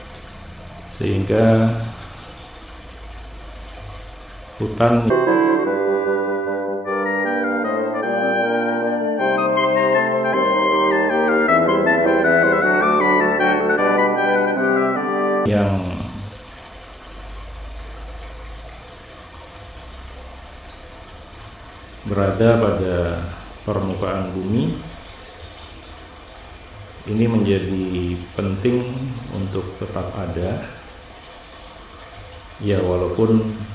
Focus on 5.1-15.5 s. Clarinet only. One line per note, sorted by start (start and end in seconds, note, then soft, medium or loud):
5.10 5.26 F#4 medium
5.26 5.56 E4 medium
5.57 5.66 F#4 medium
5.66 6.64 G4 medium
6.86 7.99 D4 medium
8.03 8.21 A#3 medium
8.22 8.31 C4 medium
8.41 8.80 D4 medium
8.80 9.20 D4 medium
9.19 9.97 D#4 medium
9.96 10.33 C4 medium
10.34 10.43 C4 medium
10.53 10.61 D#4 medium
10.72 11.09 D#4 medium
11.10 11.47 D#4 medium
11.48 11.68 C4 medium
11.67 11.87 E4 medium
11.86 12.06 C4 medium
12.04 12.23 E4 medium
12.24 12.44 C4 medium
12.43 12.62 E4 medium
12.62 12.83 D4 medium
12.82 13.02 F#4 medium
13.01 13.22 D4 medium
13.21 13.39 F#4 medium
13.40 13.61 D4 medium
13.59 13.78 F#4 medium
13.78 14.14 D4 medium
14.17 14.57 D4 medium
14.56 14.97 C4 medium
14.95 15.46 B3 medium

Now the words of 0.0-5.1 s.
sehingga hutan